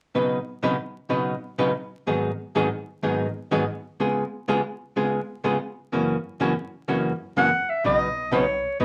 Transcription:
0.15 hollow-body jazz guitar B2 C#3 F#3 B3 D#4 B4
0.63 hollow-body jazz guitar B2 C#3 F#3 B3 D#4 B4
1.09 hollow-body jazz guitar B2 C#3 F#3 B3 D#4 B4
1.58 hollow-body jazz guitar B2 C#3 F#3 B3 D#4 B4
2.07 hollow-body jazz guitar G#2 D#3 F#3 B3 D#4 G#4
2.55 hollow-body jazz guitar G#2 D#3 F#3 B3 D#4 G#4
3.03 hollow-body jazz guitar G#2 D#3 F#3 B3 D#4 G#4
3.51 hollow-body jazz guitar G#2 D#3 F#3 B3 D#4 G#4
4.00 hollow-body jazz guitar C#3 G#3 B3 F4 G#4
4.48 hollow-body jazz guitar C#3 G#3 B3 F4 G#4
4.96 hollow-body jazz guitar C#3 G#3 B3 F4 G#4
5.44 hollow-body jazz guitar C#3 G#3 B3 F4 G#4
5.92 hollow-body jazz guitar F#2 C#3 E3 A#3 C#4 F#4
6.40 hollow-body jazz guitar F#2 C#3 E3 A#3 C#4 F#4
6.88 hollow-body jazz guitar F#2 C#3 E3 A#3 C#4 F#4
7.37 hollow-body jazz guitar F#2 C#3 E3 A#3 C#4 F#4, clarinet F#5
7.69 clarinet E5
7.84 upright bass B1, hollow-body jazz guitar B2 C#3 F#3 B3 D#4 B4, clarinet D#5
8.31 hollow-body jazz guitar B2 C#3 F#3 B3 D#4 B4, clarinet C#5
8.80 upright bass F#1, hollow-body jazz guitar B2 C#3 F#3 B3 D#4 B4, clarinet D#5

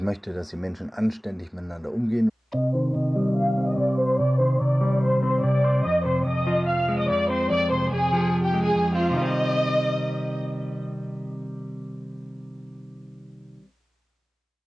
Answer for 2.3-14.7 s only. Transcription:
2.54 clean electric guitar C3, violin section D#5 D#6
2.74 clean electric guitar D#3, violin section C5 C6
2.95 clean electric guitar C3, violin section D#5 D#6
3.16 clean electric guitar G3
3.36 violin section F5 F6
3.57 clean electric guitar C4
3.67 violin section D#5 D#6
3.77 clean electric guitar C3, violin section D5 D6
3.98 clean electric guitar C5, violin section C5 C6
4.19 clean electric guitar C3, violin section D5 D6
4.40 clean electric guitar D#3, violin section C5 C6
4.61 clean electric guitar C3, violin section D5 D6
4.81 clean electric guitar G3
5.02 violin section C5 C6
5.23 clean electric guitar C4, violin section C5 C6
5.44 clean electric guitar C3, violin section D5 D6
5.64 clean electric guitar C5
5.85 clean electric guitar F2, violin section D#5 D#6
6.05 clean electric guitar C3, violin section C5 C6
6.26 clean electric guitar F2, violin section D#5 D#6
6.47 clean electric guitar F3
6.68 violin section F5 F6
6.88 clean electric guitar G#3
6.99 violin section D#5 D#6
7.09 clean electric guitar F2, violin section D5 D6
7.30 clean electric guitar C4, violin section C5 C6
7.50 clean electric guitar F2, violin section D5 D6
7.71 clean electric guitar C3, violin section C5 C6
7.92 clean electric guitar F2, violin section G#4 G#5
8.12 clean electric guitar F3
8.43 violin section G4 G5
8.54 clean electric guitar G#3
8.64 violin section G#4 G#5
8.75 clean electric guitar F2
8.95 clean electric guitar C4, violin section F4 F5
9.10 clean electric guitar C3 D#3
9.16 clean electric guitar G3, violin section D#5
9.22 clean electric guitar C4

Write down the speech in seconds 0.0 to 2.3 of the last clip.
möchte, dass die Menschen anständig miteinander umgehen